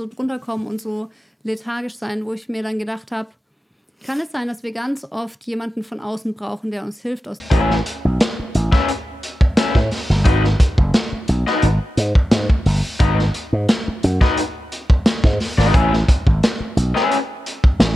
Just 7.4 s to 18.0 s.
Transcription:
7.51 A1 C#4 G#4 B4 E5, kick, closed hi-hat
7.71 snare
7.86 closed hi-hat
8.05 B1
8.20 snare, closed hi-hat
8.39 muted slap bass stroke
8.55 A1, closed hi-hat
8.72 C#4 G#4 B4 E5, kick, snare
8.88 closed hi-hat
9.23 closed hi-hat
9.41 kick
9.57 C#4 G#4 B4 E5, snare, closed hi-hat
9.75 A2, kick, snare
9.91 snare, open hi-hat
10.10 G1, snare
10.25 G#1 D#4 F#4 B4 D#5, kick, closed hi-hat
10.44 snare
10.60 kick, closed hi-hat
10.78 F#1, kick
10.94 snare, closed hi-hat
11.12 muted slap bass stroke
11.28 B1, closed hi-hat
11.47 D#4 F#4 B4 D#5, snare
11.62 G#1, closed hi-hat
11.97 G#2, closed hi-hat
12.15 kick
12.31 G#2, snare, closed hi-hat
12.50 kick
12.66 G1, open hi-hat
13.00 G#1 D#4 F#4 B4 D#5, kick, closed hi-hat
13.19 snare
13.34 closed hi-hat
13.53 G#2
13.69 snare, closed hi-hat
13.88 muted slap bass stroke
14.03 F#2, closed hi-hat
14.21 D#4 F#4 B4 D#5, kick, snare
14.37 closed hi-hat
14.72 closed hi-hat
14.90 kick
15.06 snare, closed hi-hat
15.24 G#2, kick, snare
15.40 snare, open hi-hat
15.58 G#1 D#4 F#4 B4 D#5, snare
15.74 A1 C#4 G#4 B4 E5, kick, closed hi-hat
15.93 snare
16.09 kick, closed hi-hat
16.27 G#1, kick
16.43 snare, closed hi-hat
16.60 muted slap bass stroke
16.77 B1, closed hi-hat
16.95 C#4 G#4 B4 E5, snare
17.12 closed hi-hat
17.46 closed hi-hat
17.64 kick
17.79 A1, snare, closed hi-hat

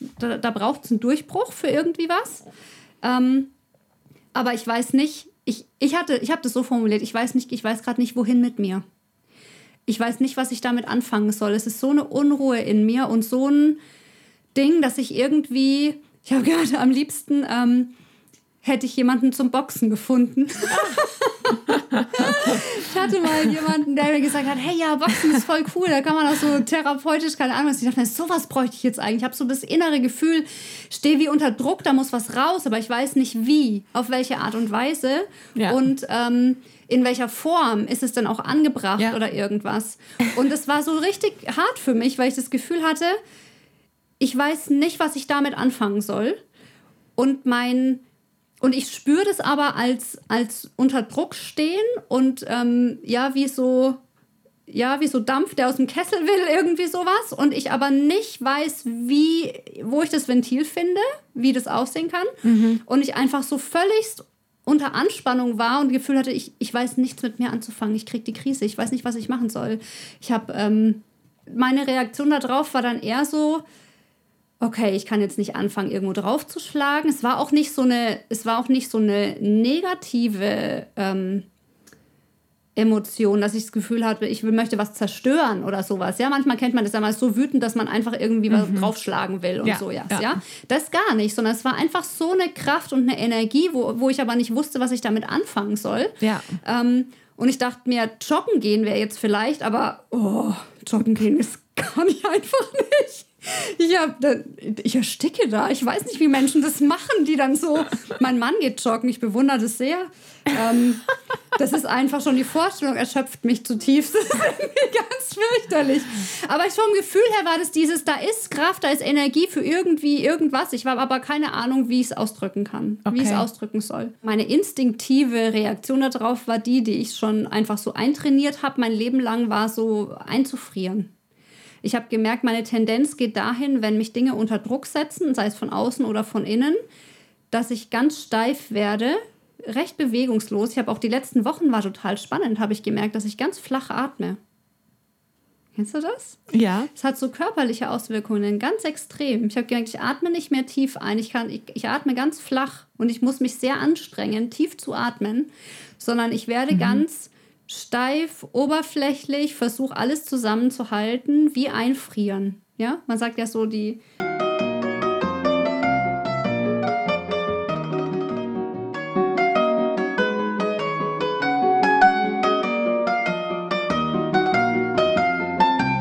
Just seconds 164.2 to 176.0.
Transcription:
Already playing: D#2 D#3 D#4 F4 F#4
164.20 F5
164.39 D#4 F4 F#4 D#5
164.59 A#1 A#3 D#5
164.82 D#4 F4 F#4 C#5
165.02 D#2 D#4 F4 F#4 D#5
165.21 F2 F3 C5
165.43 C4 F4 A4 D5
165.63 C4 F4 A4 E5
165.83 C2 C3 F5
166.04 C4 F4 A4
166.25 C2 C4 F4 A4 E5
166.44 A#1 A#3 D5
166.65 G#4 A#4 D5
166.83 G#4 A#4 D5 F#5
166.87 F5
167.05 F2 F3 D5
167.28 G#4 A#4 D5
167.47 F2 G#4 A#4 D5
167.68 D#2 D#3 D#5
167.76 D#5
167.84 D#5
167.90 C#4 D#4 F#4 D#5
167.98 D#5
168.06 D#5
168.11 C#4 D#4 F#4 D#5
168.21 D#5
168.29 A#1 A#3 D#5
168.37 D#5
168.54 C#4 D#4 F#4
168.74 A#1 C#4 D#4 F#4
168.93 D#3 C#5
169.15 C#4 D#4 F#4
169.35 C#4 D#4 F#4 F5
169.55 A#3 D#5
169.77 C#4 D#4 F#4
169.96 C#4 D#4 F#4 C#5
170.17 G#3 B4
170.39 D#4 G#4 B4
170.58 D#4 G#4 B4 D#5
170.78 D#3 C#5
171.00 D#4 G#4 B4
171.19 D#4 G#4 B4
171.40 C#3 F#5
171.62 C#4 F#4 G#4
171.82 C#4 F#4 G#4 G#5
172.01 G#3 F#5
172.24 C#4 F#4 G#4
172.43 C#4 F#4 G#4 D#5
172.63 A#3 D5
172.86 F4 A#4 D5
173.06 F4 A#4 D5 F5
173.26 F3 D#5
173.50 F4 A#4 D5
173.70 F4 A#4 D5
173.90 D#2 D#3 D#5
174.13 D#4 F4 F#4
174.32 D#4 F4 F#4 F#5
174.46 F#5
174.52 A#1 A#3 F5
174.73 D#4 F4 F#4
174.94 E2 D#4 F4 F#4 D#5
175.16 F2 F3 F5
175.39 C4 F4 A4
175.58 C4 F4 A4 A5
175.78 C2 C3 G5

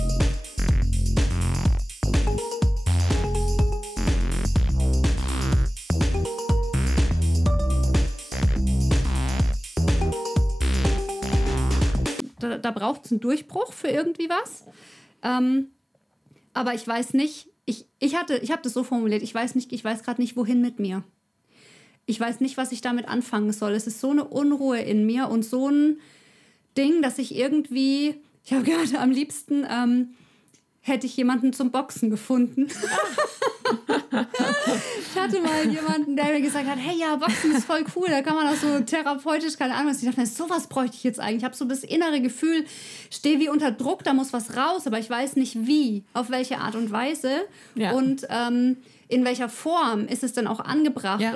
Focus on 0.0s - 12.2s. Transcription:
Already playing: F1
0.09 closed hi-hat, tambourine
0.20 kick, snare, closed hi-hat, tambourine
0.33 closed hi-hat, tambourine
0.44 open hi-hat
0.58 F1, closed hi-hat, tambourine
0.68 F1, kick, closed hi-hat, tambourine
0.82 F1, tambourine
0.93 open hi-hat
1.06 closed hi-hat, tambourine
1.16 kick, snare, closed hi-hat, tambourine
1.30 F1, open hi-hat, tambourine
1.41 open hi-hat
1.54 closed hi-hat, tambourine
1.65 kick, closed hi-hat, tambourine
1.79 closed hi-hat, tambourine
1.90 open hi-hat
2.03 G#1, closed hi-hat, tambourine
2.14 kick, snare, closed hi-hat
2.27 G#4, closed hi-hat, tambourine
2.38 A#4, open hi-hat
2.51 A#4, closed hi-hat, tambourine
2.62 kick, closed hi-hat, tambourine
2.76 tambourine
2.86 F2, open hi-hat
3.00 closed hi-hat, tambourine
3.10 G#4, kick, snare, closed hi-hat, tambourine
3.24 F1 G#4, tambourine
3.35 G#4, open hi-hat
3.48 closed hi-hat, tambourine
3.59 G#4, kick, closed hi-hat, tambourine
3.72 G#4, closed hi-hat, tambourine
3.83 open hi-hat
3.96 F1, closed hi-hat, tambourine
4.07 kick, snare, closed hi-hat, tambourine
4.21 closed hi-hat, tambourine
4.32 open hi-hat
4.45 F1, closed hi-hat, tambourine
4.56 C2, kick, closed hi-hat, tambourine
4.69 C2, tambourine
4.80 open hi-hat
4.93 closed hi-hat, tambourine
5.04 kick, snare, closed hi-hat, tambourine
5.17 C2, open hi-hat, tambourine
5.28 open hi-hat
5.41 closed hi-hat, tambourine
5.52 kick, closed hi-hat, tambourine
5.65 closed hi-hat, tambourine
5.77 open hi-hat
5.90 E2, closed hi-hat, tambourine
6.01 kick, snare, closed hi-hat
6.14 G4, closed hi-hat, tambourine
6.25 A#4, open hi-hat
6.38 A#4, closed hi-hat, tambourine
6.49 A#4, kick, closed hi-hat, tambourine
6.63 tambourine
6.73 C2, open hi-hat
6.87 closed hi-hat, tambourine
6.97 kick, snare, closed hi-hat, tambourine
7.11 E2, tambourine
7.22 open hi-hat
7.35 closed hi-hat, tambourine
7.46 D5, kick, closed hi-hat, tambourine
7.59 C2 D5, closed hi-hat, tambourine
7.70 open hi-hat
7.83 closed hi-hat, tambourine
7.94 kick, snare, closed hi-hat, tambourine
8.08 closed hi-hat, tambourine
8.19 open hi-hat
8.31 C2, closed hi-hat, tambourine
8.43 C2, kick, closed hi-hat, tambourine
8.56 C2, tambourine
8.67 open hi-hat
8.80 closed hi-hat, tambourine
8.91 kick, snare, closed hi-hat
9.04 C2, open hi-hat, tambourine
9.15 open hi-hat
9.28 closed hi-hat, tambourine
9.40 kick, closed hi-hat, tambourine
9.53 closed hi-hat, tambourine
9.64 open hi-hat
9.77 E2, closed hi-hat, tambourine
9.88 kick, snare, closed hi-hat, tambourine
10.01 G4, closed hi-hat, tambourine
10.12 A#4, open hi-hat
10.25 A#4, closed hi-hat, tambourine
10.36 kick, closed hi-hat, tambourine
10.49 closed hi-hat, tambourine
10.61 C2, open hi-hat
10.74 closed hi-hat, tambourine
10.85 G4, kick, snare, closed hi-hat, tambourine
10.98 G4, open hi-hat, tambourine
11.09 G4, open hi-hat
11.22 C2, closed hi-hat, tambourine
11.33 C2 G4, kick, snare, closed hi-hat, tambourine
11.46 G4, snare, closed hi-hat, tambourine
11.57 open hi-hat
11.71 snare, closed hi-hat, tambourine
11.81 A#1, kick, snare, closed hi-hat, tambourine
11.95 C2, closed hi-hat, tambourine
12.06 snare, open hi-hat

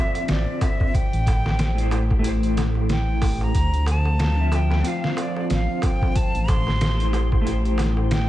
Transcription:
Already playing: D3 F3 C4 F4 C5 D5 E5
0.15 closed hi-hat, darbuka tek
0.28 A1 D5, snare, closed hi-hat, darbuka tek
0.61 E5, kick, closed hi-hat, darbuka tek
0.80 kick, darbuka tek
0.94 A3 G4 G5, kick, closed hi-hat, darbuka tek
1.13 A1, closed hi-hat
1.26 kick, closed hi-hat, darbuka tek
1.46 snare, darbuka tek
1.59 snare, closed hi-hat, darbuka tek
1.75 A3 E4 G4, closed hi-hat
1.79 C5
1.89 A3 E4 G4, closed hi-hat, darbuka tek
1.93 C5
2.10 kick, darbuka tek
2.19 A3 E4
2.24 A1 G4, closed hi-hat, darbuka tek
2.28 C5
2.43 closed hi-hat
2.57 snare, closed hi-hat, darbuka tek
2.75 darbuka tek
2.89 G5, snare, closed hi-hat, darbuka tek
3.22 kick, open hi-hat, darbuka tek
3.41 A#5, darbuka tek
3.54 D2 F3 F5, kick, closed hi-hat, darbuka tek
3.74 closed hi-hat
3.86 A5, closed hi-hat, darbuka tek
4.05 darbuka tek
4.19 snare, closed hi-hat, darbuka tek
4.36 D3 C4 F4
4.40 E5
4.51 D3 C4 F4, closed hi-hat, darbuka tek
4.55 E5 G5
4.70 snare, darbuka tek
4.80 D3 C4
4.84 F4 F5, closed hi-hat, darbuka tek
4.90 F5
5.04 snare
5.17 D5, closed hi-hat, darbuka tek
5.36 darbuka tek
5.50 A1 F5, snare, closed hi-hat, darbuka tek
5.82 G5, kick, closed hi-hat, darbuka tek
6.02 kick, darbuka tek
6.15 A3 G4 A5, kick, closed hi-hat, darbuka tek
6.35 A1, closed hi-hat
6.48 C6, kick, closed hi-hat, darbuka tek
6.67 snare, darbuka tek
6.81 snare, closed hi-hat, darbuka tek
6.97 A3 E4 G4, closed hi-hat
7.02 C5
7.11 A3 E4 G4, closed hi-hat, darbuka tek
7.16 C5
7.32 kick, darbuka tek
7.41 A3 E4
7.46 A1 G4, closed hi-hat, darbuka tek
7.51 C5
7.65 closed hi-hat
7.78 snare, closed hi-hat, darbuka tek
7.97 darbuka tek
8.11 A1 G5, snare, closed hi-hat, darbuka tek

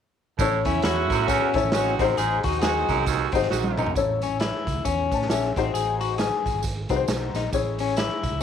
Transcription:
0.39 A1 A2 C#4 E4 A4 C#5, kick, closed hi-hat, tambourine
0.65 E2 A3 C#4 E4, kick, closed hi-hat, tambourine
0.82 E2 A3 C#4 E4 F#4, snare, closed hi-hat, tambourine
1.10 F#2 A2, kick, closed hi-hat, tambourine
1.28 E2 C#4, kick, closed hi-hat, tambourine
1.54 A1 A3 C#4 E4 A4 C#5, kick, closed hi-hat
1.58 tambourine
1.63 A1
1.72 C4 C#4 D#4 F#4, snare, closed hi-hat, tambourine
1.99 A1 F#2 C4 D#4 F#4 G#4 C5, kick, snare, closed hi-hat, tambourine
2.17 A1 G#2 G#4, closed hi-hat, tambourine
2.43 D#2 G#3 C4 D#4 F#4, kick, closed hi-hat, tambourine
2.52 closed hi-hat
2.61 C4 D#4 F#4 G#4, snare, closed hi-hat, tambourine
2.88 C2 F#2, kick, closed hi-hat, tambourine
3.06 D#2, kick, closed hi-hat, tambourine
3.32 G#1 G#3 C4 D#4 F#4 G#4, kick, closed hi-hat, tambourine
3.36 C5
3.42 snare
3.50 A#1 C4 D#4 F#4, snare, tambourine
3.64 high tom
3.77 A#1 F#2 D#4, mid tom, tambourine
3.86 floor tom
3.95 A1 C#4 E4 A4 C#5, kick, closed hi-hat, tambourine
4.22 C#4, closed hi-hat, tambourine
4.40 E4, snare, closed hi-hat, tambourine
4.67 C#2, kick, closed hi-hat, tambourine
4.75 D2
4.85 E2 C#4, kick, closed hi-hat, tambourine
5.11 A2 C#5 A5, kick, closed hi-hat, tambourine
5.22 snare
5.29 A#1 C#4 G#4 E5, snare, closed hi-hat, tambourine
5.43 closed hi-hat
5.56 A1 C4 D#4 F#4 G#4 C5, kick, snare, closed hi-hat, tambourine
5.74 A1 G#4, closed hi-hat, tambourine
6.01 F#4, closed hi-hat, tambourine
6.18 G#4, snare, closed hi-hat, tambourine
6.46 G#1, kick, closed hi-hat, tambourine
6.54 G#1
6.63 kick, closed hi-hat, tambourine
6.89 C2 C4 D#4 F#4 G#4 B4, kick, closed hi-hat, tambourine
6.96 C5
7.08 B1, snare, closed hi-hat, tambourine
7.34 A#1 D#4, snare, closed hi-hat, tambourine
7.53 A1 C#4 E4 G#4 C#5, kick, closed hi-hat, tambourine
7.79 C#4, closed hi-hat, tambourine
7.88 closed hi-hat
7.97 E4, snare, closed hi-hat, tambourine
8.23 B1, kick, closed hi-hat, tambourine
8.32 C#2

